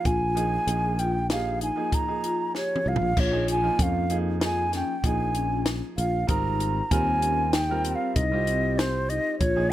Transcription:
0.05 A#1 F4 G#5, kick, closed hi-hat
0.35 F3 A#3 D#4 G#4, closed hi-hat
0.67 A#1 F3 A#3 D#4 G#4, closed hi-hat
0.99 F4 G5, closed hi-hat
1.29 F3 A#3 D#4 G4 G#4 F5, snare, closed hi-hat
1.61 D#4 G#5, closed hi-hat
1.75 F3 A#3 D#4 G#4
1.92 A#5, kick, closed hi-hat
2.07 F3 A#3 D#4 G#4
2.24 F4, closed hi-hat
2.55 G4 C#5, snare
2.76 mid tom
2.86 C2 F4 F5
2.96 floor tom
3.01 A#1
3.17 A#1 F4 C#5, kick, crash
3.31 F3 A#3 D#4 G#4
3.48 G#5, closed hi-hat
3.62 F3 A#3 D#4 F4
3.79 F2 C#4 F5, kick, closed hi-hat
4.10 F3 A#3 D#4 G#4, closed hi-hat
4.40 F3 A#3 D#4 F4 G#4, snare, closed hi-hat
4.44 G#5
4.73 C#4 G5, snare, closed hi-hat
5.03 A#1 F3 A#3 D#4 G#4 G#5, kick, closed hi-hat
5.35 C#4, closed hi-hat
5.66 snare, closed hi-hat
5.98 A#1 F4 F5, closed hi-hat
6.27 G#1 G3 C4 D#4 F4 A#4 A#5, kick, closed hi-hat
6.60 closed hi-hat
6.91 D#2 G3 C4 F4 A#4 G#5, kick, closed hi-hat
7.22 C#4, closed hi-hat
7.53 D#4 G5, snare, closed hi-hat
7.69 G3 C4 F4 A#4
7.85 C4, closed hi-hat
7.95 F5
8.16 C2 D#4 D#5, kick, closed hi-hat
8.31 G3 C4 F4 G4
8.47 C4, closed hi-hat
8.78 C5, snare, closed hi-hat
9.09 D#4 D#5, closed hi-hat
9.39 A#1 F4 C#5, kick, closed hi-hat
9.56 F3 A#3 D#4 G#4

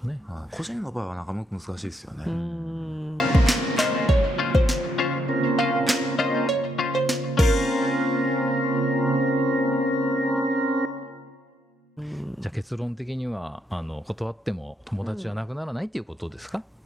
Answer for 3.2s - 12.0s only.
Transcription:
Already playing: C#3 A#3 C4 C#4 F4 A#4 C5, downlifter
3.20 C#4 F4 C5 F5
3.34 C4 C#4 A#4, kick
3.48 snare, clap
3.78 C4 C#4 F4 A#4 C5 D#5, snare, clap
3.94 C#4 F4 C5
4.09 C#5, kick
4.39 C#4 F4 C5
4.55 C5, muted clean electric guitar stroke, kick
4.69 snare
4.99 C#4 F4 C5
5.28 C4 C#4 A#4
5.59 C#4 F4 C5 F5
5.75 C4 C#4 A#4
5.88 snare, clap
6.19 C4 C#4 F4 A#4 C5 D#5
6.35 C#4 F4 C5
6.49 C#5
6.79 C#4 F4 C5
6.95 C5
7.09 snare
7.37 C#3 A#3 C4 C#4 F4 A#4 C5, kick, crash
7.42 C5

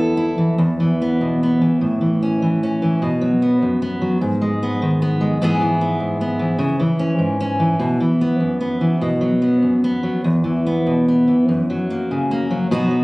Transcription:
Already playing: E2 E3 B3 E4 A4
0.17 E4
0.38 E3
0.58 E2
0.80 E3
1.02 B3
1.21 B2
1.43 B3
1.62 E3
1.81 A2
2.01 E3
2.23 C#4
2.42 E3
2.63 C#4
2.82 E3
3.02 B2
3.21 F#3
3.42 B3
3.62 F#2
3.82 B3
4.02 F#3
4.21 G#2
4.42 G#3
4.63 B3
4.82 D#3
5.02 B3
5.21 G#3
5.42 G#2 E3 B3 E4 G#4
5.61 E3
5.81 B3
6.00 G#2
6.21 B3
6.39 E3
6.59 C#3
6.80 E3
6.99 C#4
7.19 G#2
7.40 C#4
7.60 E3
7.79 B2
8.00 E3
8.21 B3
8.40 F#2
8.61 B3
8.81 E3
9.01 B2
9.21 F#3
9.42 B3
9.62 F#2
9.84 B3
10.03 F#3
10.24 E2
10.44 E3
10.67 B3
10.87 B2
11.08 B3
11.28 E3
11.49 F#2
11.70 F#3
11.90 A#3
12.11 C#3
12.31 A#3
12.51 F#3
12.71 B2 F#3 B3 D#4 F#4
12.91 F#3

